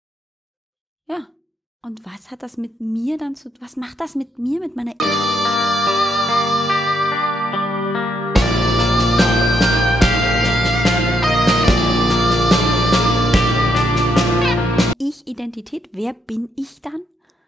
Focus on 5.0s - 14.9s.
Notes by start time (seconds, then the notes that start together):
Already playing: A#3 G4
5.03 G2 D3 G4 D5
5.45 A#3
5.87 G3
6.29 A#3
6.70 G4
7.12 D4
7.53 G3
7.95 A#3
8.36 A#1 A#2 D3 D5, kick, snare
8.78 A#3, snare
8.99 snare
9.19 F3 G5, snare
9.61 A#3, snare
10.01 G4 F5, kick, snare
10.44 snare
10.64 snare
10.85 F3, snare
11.24 A#3 D#5
11.47 snare
11.64 A#1 D5, kick, snare
11.69 A#2 F4
12.09 A#3, snare
12.30 snare
12.51 F3, snare
12.92 A#3, snare
13.34 G4, kick, snare
13.75 D4, snare
13.96 snare
14.16 F3, snare
14.57 A#3
14.78 snare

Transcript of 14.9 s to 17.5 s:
Ich-Identität? Wer bin ich dann?